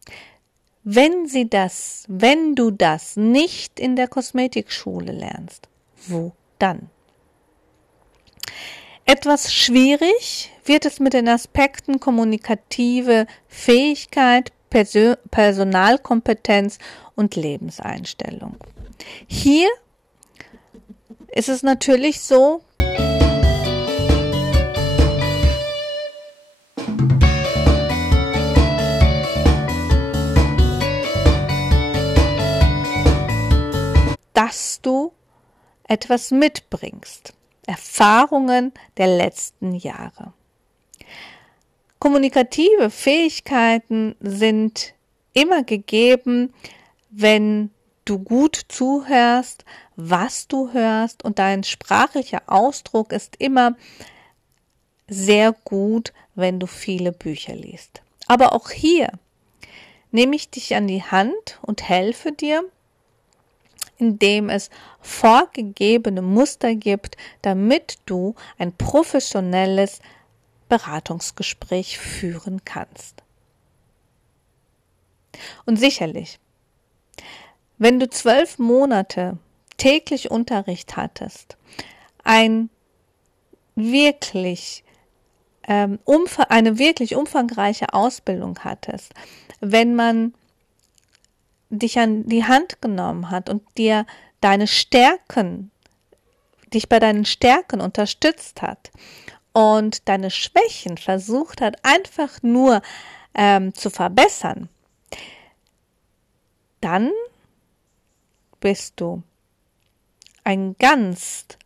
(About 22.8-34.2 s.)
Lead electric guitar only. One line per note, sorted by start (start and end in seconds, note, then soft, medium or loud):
22.80 22.93 F#5 medium
22.96 23.64 E5 medium
23.64 24.52 D5 medium
24.53 24.59 C#5 medium
24.75 25.17 D5 medium
25.19 26.05 D5 medium
27.23 27.44 C#5 medium
27.45 27.65 D5 medium
27.68 27.90 D5 medium
27.91 28.36 F#5 loud
28.36 28.57 D5 medium
28.57 28.78 E5 loud
28.80 29.03 E5 medium
29.03 29.44 D5 medium
30.81 31.02 C#5 medium
31.05 31.26 D5 medium
31.27 31.33 D5 medium
31.49 31.95 F#5 loud
31.94 32.16 D5 medium
32.17 32.37 D5 medium
32.39 32.61 E5 medium
32.62 33.03 F#5 medium